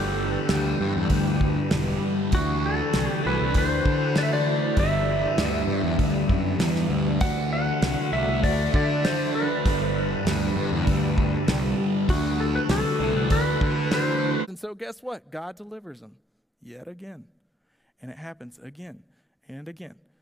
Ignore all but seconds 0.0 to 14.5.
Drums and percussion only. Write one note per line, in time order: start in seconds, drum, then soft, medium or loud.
0.49 snare loud
0.49 open hi-hat medium
1.10 kick medium
1.10 open hi-hat soft
1.41 kick medium
1.71 snare loud
1.71 open hi-hat soft
2.32 kick medium
2.32 open hi-hat soft
2.93 snare loud
2.93 open hi-hat medium
3.54 kick medium
3.54 open hi-hat soft
3.86 kick medium
4.16 snare loud
4.16 open hi-hat soft
4.77 kick medium
4.77 open hi-hat soft
5.38 snare loud
5.38 open hi-hat soft
5.99 kick medium
5.99 open hi-hat soft
6.29 kick medium
6.60 snare loud
6.60 open hi-hat medium
6.76 snare soft
7.21 kick loud
7.21 open hi-hat soft
7.82 snare loud
7.82 open hi-hat soft
8.44 kick medium
8.44 open hi-hat soft
8.74 kick medium
9.05 snare loud
9.05 open hi-hat medium
9.66 kick medium
9.66 open hi-hat soft
10.27 snare loud
10.27 open hi-hat soft
10.87 kick medium
10.87 open hi-hat soft
11.18 kick medium
11.48 snare loud
11.48 open hi-hat medium
12.09 kick medium
12.09 open hi-hat soft
12.69 snare loud
12.69 open hi-hat medium
13.30 kick medium
13.30 open hi-hat medium
13.61 kick medium
13.91 snare loud
13.91 open hi-hat medium